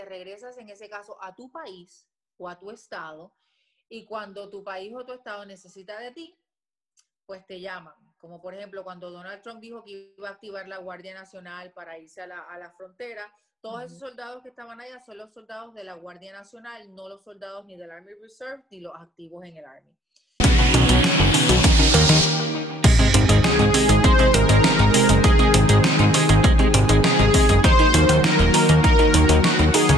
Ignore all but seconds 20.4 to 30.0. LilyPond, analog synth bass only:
\new Staff \with { instrumentName = "Analog synth bass" } { \clef bass \time 4/4 \key ees \minor \tempo 4 = 100 r8 b,,16 b,,16 r16 fis,,16 r16 b,,16 r8 ees,16 ees,16 r4 | \key aes \mixolydian r8 aes,,16 aes,,16 r16 aes,16 r16 aes,,16 r8 aes,,16 aes,,16 r16 aes,,16 r16 ges,,16 | r8 aes,,16 aes,,16 r16 aes,16 r16 aes,,16 r8 aes,,16 aes,,16 r16 aes,,16 r16 ges,,16 | r8 ees,16 ees,16 r16 ees,,16 r16 ees,16 r8 ees,16 ees,16 r16 ees,16 r16 des,16 | }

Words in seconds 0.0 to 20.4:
regresas en ese caso a tu país o a tu estado. Y cuando tu país o tu estado necesita de ti, pues te llaman. Como por ejemplo, cuando Donald Trump dijo que iba a activar la Guardia Nacional para irse a la, a la frontera, todos uh -huh. esos soldados que estaban allá son los soldados de la Guardia Nacional, no los soldados ni del Army Reserve ni los activos en el Army.